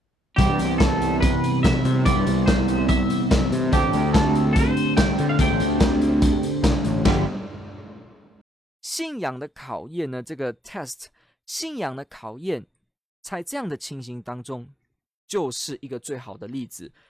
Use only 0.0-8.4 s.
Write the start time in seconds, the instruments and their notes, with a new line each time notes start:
0.36 picked electric bass C2, clean electric guitar C3 E3 G3 B3 G4, kick, closed hi-hat
0.49 picked electric bass G2
0.59 picked electric bass C2, closed hi-hat
0.78 clean electric guitar A4, kick, snare, closed hi-hat
1.02 closed hi-hat
1.20 clean electric guitar B4, kick, closed hi-hat
1.44 closed hi-hat
1.63 picked electric bass B1, clean electric guitar E5, kick, snare, closed hi-hat
1.85 picked electric bass C3, closed hi-hat
2.05 picked electric bass C2, clean electric guitar C3 E3 G3 B3 G4 D5, kick, closed hi-hat
2.16 picked electric bass G2
2.26 picked electric bass C2, closed hi-hat
2.46 clean electric guitar C5, kick, snare, closed hi-hat
2.68 closed hi-hat
2.88 clean electric guitar E5, kick, closed hi-hat
3.10 closed hi-hat
3.31 picked electric bass B1, kick, snare, closed hi-hat
3.52 picked electric bass C3, closed hi-hat
3.72 picked electric bass D2, clean electric guitar D3 A3 C4 G4, kick, closed hi-hat
3.83 picked electric bass A1
3.93 picked electric bass D2, closed hi-hat
4.13 clean electric guitar A4, kick, snare, closed hi-hat
4.35 closed hi-hat
4.53 clean electric guitar C5, kick, closed hi-hat
4.77 closed hi-hat
4.97 picked electric bass C2, clean electric guitar G5, kick, snare, closed hi-hat
5.18 picked electric bass D3, closed hi-hat
5.29 clean electric guitar F5
5.39 picked electric bass D2, clean electric guitar D3 A3 C4 G4 G5, kick, closed hi-hat
5.51 picked electric bass A1
5.60 picked electric bass D2, closed hi-hat
5.80 kick, snare, closed hi-hat
6.01 closed hi-hat
6.22 kick, closed hi-hat
6.43 closed hi-hat
6.63 picked electric bass C2, kick, snare, closed hi-hat
6.84 picked electric bass A1, closed hi-hat
7.05 picked electric bass G1, clean electric guitar G2 D3 F3 G3 B3 G4, kick, snare, ride bell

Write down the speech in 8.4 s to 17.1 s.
信仰的考验呢？这个 test。信仰的考验，在这样的情形当中，就是一个最好的例子。